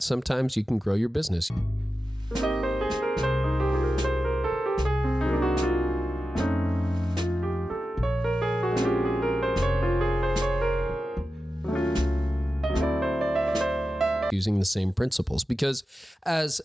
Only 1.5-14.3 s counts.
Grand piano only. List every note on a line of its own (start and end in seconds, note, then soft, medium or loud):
2.31 4.75 A#3 soft
2.31 4.77 C4 soft
2.39 3.42 D#4 soft
2.39 3.58 G4 medium
2.39 2.66 D#5 medium
2.63 2.90 C5 medium
2.81 2.98 G#4 medium
3.02 3.16 A#4 medium
3.23 3.46 C5 medium
3.44 3.70 D#4 soft
3.60 3.78 G4 medium
3.72 4.78 D#4 soft
3.72 4.78 F4 soft
3.72 4.79 G#4 soft
3.83 3.96 A#4 soft
4.04 4.27 C5 medium
4.25 4.51 A#4 medium
4.44 4.60 A4 medium
4.66 4.78 G4 medium
4.85 5.08 G#4 medium
5.04 5.30 C4 soft
5.21 5.35 D#4 medium
5.26 6.35 F#3 medium
5.26 6.36 A#3 soft
5.33 6.38 D4 medium
5.33 6.38 D#4 medium
5.42 5.56 F#4 medium
5.63 5.94 F4 medium
6.35 7.95 A3 soft
6.35 7.97 C4 soft
6.35 7.97 C#4 soft
6.40 7.98 D#4 medium
7.18 7.68 F4 soft
7.43 7.84 G4 soft
7.70 8.11 A4 soft
8.03 8.26 C#5 medium
8.24 8.50 A#4 medium
8.42 8.58 G#4 medium
8.63 8.76 F#4 medium
8.72 11.13 G#3 soft
8.72 11.14 C4 soft
8.79 11.16 C#4 soft
8.79 9.81 F4 soft
8.85 9.07 G4 medium
9.05 9.30 G#4 medium
9.22 9.39 A#4 medium
9.43 9.55 C5 medium
9.63 9.85 C#5 medium
9.83 10.08 F4 medium
10.01 10.17 G#4 medium
10.23 10.35 C5 medium
10.42 10.65 C#5 medium
10.61 10.78 A#4 medium
11.64 12.68 F#3 soft
11.64 12.72 A3 soft
11.71 12.76 C#4 soft
11.71 12.78 F4 medium
12.64 12.75 D#5 medium
12.70 14.30 F#3 soft
12.74 14.30 A3 soft
12.74 14.30 C4 soft
12.81 14.30 E4 medium
12.81 13.05 D5 medium
13.02 13.28 C5 medium
13.21 13.24 D5 medium
13.35 13.50 E5 medium
13.48 13.56 D5 medium
13.61 14.11 C5 medium
14.01 14.18 E5 loud
14.22 14.30 D5 medium